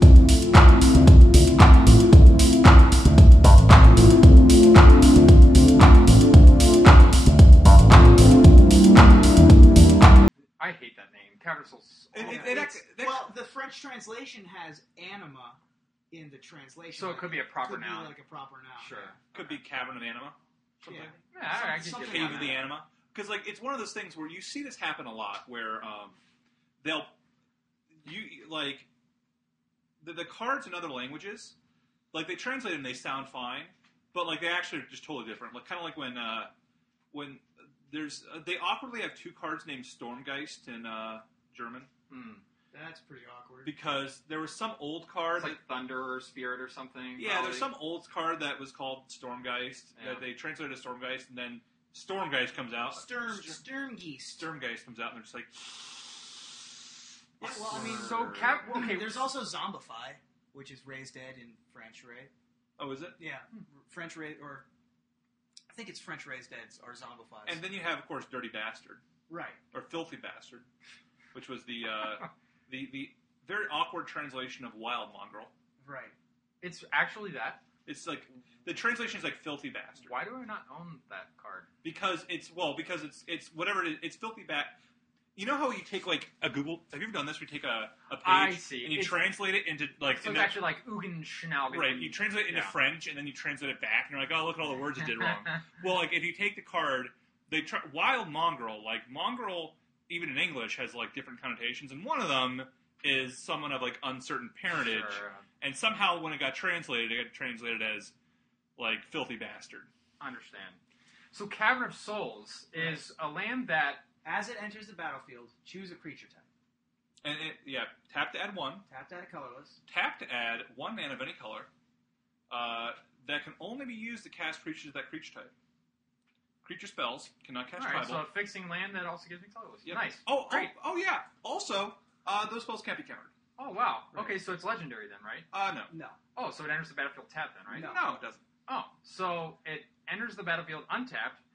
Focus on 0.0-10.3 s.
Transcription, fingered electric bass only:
0, 0, Header, 1, 3, 480
1, 0, Start_track
1, 0, Key_signature, -1, "minor"
1, 0, Tempo, 526316
1, 21, Time_signature, 4, 2, 24, 8
1, 9375, End_track
2, 0, Start_track
2, 0, Title_t, "Fingered electric bass"
2, 0, Program_c, 0, 33
2, 21, Note_on_c, 0, 38, 90
2, 103, Note_off_c, 0, 38, 0
2, 864, Note_on_c, 0, 38, 73
2, 942, Note_off_c, 0, 38, 0
2, 1222, Note_on_c, 0, 38, 93
2, 1304, Note_off_c, 0, 38, 0
2, 1700, Note_on_c, 0, 33, 88
2, 1783, Note_off_c, 0, 33, 0
2, 1940, Note_on_c, 0, 38, 89
2, 2022, Note_off_c, 0, 38, 0
2, 2783, Note_on_c, 0, 38, 75
2, 3141, Note_off_c, 0, 38, 0
2, 3141, Note_on_c, 0, 43, 81
2, 3223, Note_off_c, 0, 43, 0
2, 3267, Note_on_c, 0, 33, 90
2, 3561, Note_off_c, 0, 33, 0
2, 3623, Note_on_c, 0, 33, 75
2, 3704, Note_off_c, 0, 33, 0
2, 3860, Note_on_c, 0, 38, 86
2, 3943, Note_off_c, 0, 38, 0
2, 4705, Note_on_c, 0, 38, 75
2, 4783, Note_off_c, 0, 38, 0
2, 5062, Note_on_c, 0, 38, 89
2, 5144, Note_off_c, 0, 38, 0
2, 5542, Note_on_c, 0, 33, 88
2, 5624, Note_off_c, 0, 33, 0
2, 5782, Note_on_c, 0, 38, 94
2, 5864, Note_off_c, 0, 38, 0
2, 6628, Note_on_c, 0, 38, 78
2, 6982, Note_off_c, 0, 38, 0
2, 6982, Note_on_c, 0, 43, 84
2, 7064, Note_off_c, 0, 43, 0
2, 7107, Note_on_c, 0, 33, 95
2, 7401, Note_off_c, 0, 33, 0
2, 7464, Note_on_c, 0, 33, 83
2, 7545, Note_off_c, 0, 33, 0
2, 7702, Note_on_c, 0, 40, 95
2, 7784, Note_off_c, 0, 40, 0
2, 8548, Note_on_c, 0, 40, 74
2, 8625, Note_off_c, 0, 40, 0
2, 8903, Note_on_c, 0, 40, 94
2, 8984, Note_off_c, 0, 40, 0
2, 9375, End_track
3, 0, Start_track
3, 0, Title_t, "Muted fingered electric bass strokes"
3, 743, Note_on_c, 9, 29, 36
3, 835, Note_off_c, 9, 29, 0
3, 2663, Note_on_c, 9, 29, 38
3, 2754, Note_off_c, 9, 29, 0
3, 4583, Note_on_c, 9, 29, 39
3, 4675, Note_off_c, 9, 29, 0
3, 6503, Note_on_c, 9, 29, 38
3, 6594, Note_off_c, 9, 29, 0
3, 8423, Note_on_c, 9, 29, 38
3, 8514, Note_off_c, 9, 29, 0
3, 9375, End_track
0, 0, End_of_file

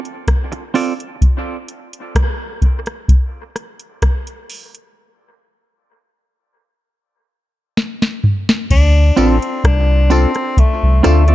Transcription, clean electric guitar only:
0, 0, Header, 1, 3, 480
1, 0, Start_track
1, 0, Key_signature, -1, "minor"
1, 0, Tempo, 936037
1, 623, Time_signature, 4, 2, 24, 8
1, 5818, End_track
2, 0, Start_track
2, 0, Title_t, "Clean electric guitar"
2, 0, Program_c, 0, 27
2, 380, Note_on_c, 0, 60, 78
2, 384, Note_on_c, 0, 65, 84
2, 386, Note_on_c, 0, 69, 80
2, 388, Note_on_c, 0, 74, 92
2, 472, Note_off_c, 0, 60, 0
2, 474, Note_off_c, 0, 65, 0
2, 475, Note_off_c, 0, 69, 0
2, 476, Note_off_c, 0, 74, 0
2, 4700, Note_on_c, 0, 60, 91
2, 4702, Note_on_c, 0, 65, 80
2, 4706, Note_on_c, 0, 69, 86
2, 4707, Note_on_c, 0, 74, 94
2, 4792, Note_off_c, 0, 60, 0
2, 4793, Note_off_c, 0, 65, 0
2, 4795, Note_off_c, 0, 69, 0
2, 4796, Note_off_c, 0, 74, 0
2, 5179, Note_on_c, 0, 60, 89
2, 5183, Note_on_c, 0, 65, 85
2, 5185, Note_on_c, 0, 69, 90
2, 5187, Note_on_c, 0, 74, 94
2, 5271, Note_off_c, 0, 60, 0
2, 5273, Note_off_c, 0, 65, 0
2, 5275, Note_off_c, 0, 69, 0
2, 5275, Note_off_c, 0, 74, 0
2, 5657, Note_on_c, 0, 60, 84
2, 5659, Note_on_c, 0, 65, 89
2, 5663, Note_on_c, 0, 69, 99
2, 5663, Note_on_c, 0, 74, 93
2, 5750, Note_off_c, 0, 60, 0
2, 5751, Note_off_c, 0, 65, 0
2, 5753, Note_off_c, 0, 69, 0
2, 5753, Note_off_c, 0, 74, 0
2, 5784, Note_on_c, 0, 74, 55
2, 5787, Note_on_c, 0, 69, 54
2, 5788, Note_on_c, 0, 65, 48
2, 5791, Note_on_c, 0, 60, 45
2, 5818, Note_off_c, 0, 60, 0
2, 5818, Note_off_c, 0, 65, 0
2, 5818, Note_off_c, 0, 69, 0
2, 5818, Note_off_c, 0, 74, 0
2, 5818, End_track
3, 0, Start_track
3, 0, Title_t, "Muted clean electric guitar strokes"
3, 266, Note_on_c, 9, 29, 43
3, 317, Note_off_c, 9, 29, 0
3, 5818, End_track
0, 0, End_of_file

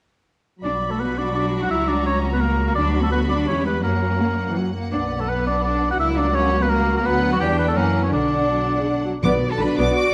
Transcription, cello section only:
0, 0, Header, 1, 2, 480
1, 0, Start_track
1, 0, Key_signature, 2, "minor"
1, 0, Tempo, 356718
1, 858, Time_signature, 3, 2, 24, 8
1, 10451, Tempo, 363636
1, 13576, End_track
2, 0, Start_track
2, 0, Title_t, "Cello section"
2, 0, Program_c, 0, 48
2, 854, Note_on_c, 0, 62, 45
2, 961, Note_off_c, 0, 62, 0
2, 1218, Note_on_c, 0, 57, 39
2, 1337, Note_on_c, 0, 59, 42
2, 1338, Note_off_c, 0, 57, 0
2, 1574, Note_on_c, 0, 62, 46
2, 1580, Note_off_c, 0, 59, 0
2, 1800, Note_off_c, 0, 62, 0
2, 1816, Note_on_c, 0, 62, 50
2, 2172, Note_off_c, 0, 62, 0
2, 2178, Note_on_c, 0, 66, 51
2, 2297, Note_on_c, 0, 64, 58
2, 2301, Note_off_c, 0, 66, 0
2, 2537, Note_on_c, 0, 62, 52
2, 2540, Note_off_c, 0, 64, 0
2, 2776, Note_on_c, 0, 61, 58
2, 2778, Note_off_c, 0, 62, 0
2, 3135, Note_off_c, 0, 61, 0
2, 3138, Note_on_c, 0, 59, 53
2, 3252, Note_on_c, 0, 58, 58
2, 3254, Note_off_c, 0, 59, 0
2, 3590, Note_off_c, 0, 58, 0
2, 3606, Note_on_c, 0, 58, 53
2, 3654, Note_off_c, 0, 58, 0
2, 3722, Note_on_c, 0, 62, 60
2, 4073, Note_off_c, 0, 62, 0
2, 4076, Note_on_c, 0, 57, 52
2, 4198, Note_off_c, 0, 57, 0
2, 4198, Note_on_c, 0, 59, 52
2, 4433, Note_on_c, 0, 62, 58
2, 4435, Note_off_c, 0, 59, 0
2, 4678, Note_off_c, 0, 62, 0
2, 4680, Note_on_c, 0, 61, 56
2, 4921, Note_on_c, 0, 59, 51
2, 4923, Note_off_c, 0, 61, 0
2, 5164, Note_on_c, 0, 58, 44
2, 5167, Note_off_c, 0, 59, 0
2, 6130, Note_off_c, 0, 58, 0
2, 6637, Note_on_c, 0, 62, 47
2, 6745, Note_off_c, 0, 62, 0
2, 7000, Note_on_c, 0, 57, 44
2, 7117, Note_on_c, 0, 59, 44
2, 7118, Note_off_c, 0, 57, 0
2, 7352, Note_off_c, 0, 59, 0
2, 7355, Note_on_c, 0, 62, 50
2, 7574, Note_off_c, 0, 62, 0
2, 7590, Note_on_c, 0, 62, 53
2, 7943, Note_off_c, 0, 62, 0
2, 7950, Note_on_c, 0, 66, 57
2, 8066, Note_on_c, 0, 64, 65
2, 8068, Note_off_c, 0, 66, 0
2, 8302, Note_off_c, 0, 64, 0
2, 8305, Note_on_c, 0, 62, 59
2, 8542, Note_on_c, 0, 61, 66
2, 8545, Note_off_c, 0, 62, 0
2, 8893, Note_off_c, 0, 61, 0
2, 8897, Note_on_c, 0, 59, 58
2, 9017, Note_off_c, 0, 59, 0
2, 9021, Note_on_c, 0, 58, 64
2, 9362, Note_off_c, 0, 58, 0
2, 9378, Note_on_c, 0, 58, 61
2, 9493, Note_on_c, 0, 59, 62
2, 9495, Note_off_c, 0, 58, 0
2, 9847, Note_on_c, 0, 54, 55
2, 9852, Note_off_c, 0, 59, 0
2, 9968, Note_on_c, 0, 55, 63
2, 9970, Note_off_c, 0, 54, 0
2, 10065, Note_off_c, 0, 55, 0
2, 10203, Note_on_c, 0, 59, 54
2, 10325, Note_off_c, 0, 59, 0
2, 10325, Note_on_c, 0, 57, 53
2, 10446, Note_on_c, 0, 58, 50
2, 10447, Note_off_c, 0, 57, 0
2, 10808, Note_on_c, 0, 61, 44
2, 10809, Note_off_c, 0, 58, 0
2, 10931, Note_off_c, 0, 61, 0
2, 10933, Note_on_c, 0, 62, 46
2, 12125, Note_off_c, 0, 62, 0
2, 12864, Note_on_c, 0, 62, 59
2, 13303, Note_off_c, 0, 62, 0
2, 13330, Note_on_c, 0, 66, 61
2, 13576, Note_off_c, 0, 66, 0
2, 13576, End_track
0, 0, End_of_file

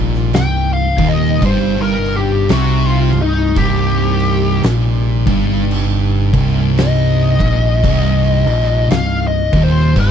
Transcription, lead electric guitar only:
0, 0, Header, 1, 2, 480
1, 0, Start_track
1, 0, Key_signature, -3, "minor"
1, 0, Tempo, 1067616
1, 1599, Time_signature, 4, 2, 24, 8
1, 4543, End_track
2, 0, Start_track
2, 0, Title_t, "Lead electric guitar"
2, 0, Program_c, 0, 29
2, 158, Note_on_c, 0, 79, 110
2, 312, Note_off_c, 0, 79, 0
2, 328, Note_on_c, 0, 77, 78
2, 478, Note_off_c, 0, 77, 0
2, 488, Note_on_c, 0, 75, 97
2, 638, Note_off_c, 0, 75, 0
2, 654, Note_on_c, 0, 72, 92
2, 801, Note_off_c, 0, 72, 0
2, 817, Note_on_c, 0, 70, 89
2, 963, Note_off_c, 0, 70, 0
2, 973, Note_on_c, 0, 67, 101
2, 1121, Note_off_c, 0, 67, 0
2, 1137, Note_on_c, 0, 66, 84
2, 1284, Note_off_c, 0, 66, 0
2, 1289, Note_on_c, 0, 65, 91
2, 1439, Note_off_c, 0, 65, 0
2, 1448, Note_on_c, 0, 63, 93
2, 1599, Note_off_c, 0, 63, 0
2, 1611, Note_on_c, 0, 67, 106
2, 2071, Note_off_c, 0, 67, 0
2, 3054, Note_on_c, 0, 75, 110
2, 3988, Note_off_c, 0, 75, 0
2, 4005, Note_on_c, 0, 77, 95
2, 4157, Note_off_c, 0, 77, 0
2, 4169, Note_on_c, 0, 75, 93
2, 4318, Note_off_c, 0, 75, 0
2, 4332, Note_on_c, 0, 72, 91
2, 4480, Note_off_c, 0, 72, 0
2, 4495, Note_on_c, 0, 72, 117
2, 4543, Note_off_c, 0, 72, 0
2, 4543, End_track
0, 0, End_of_file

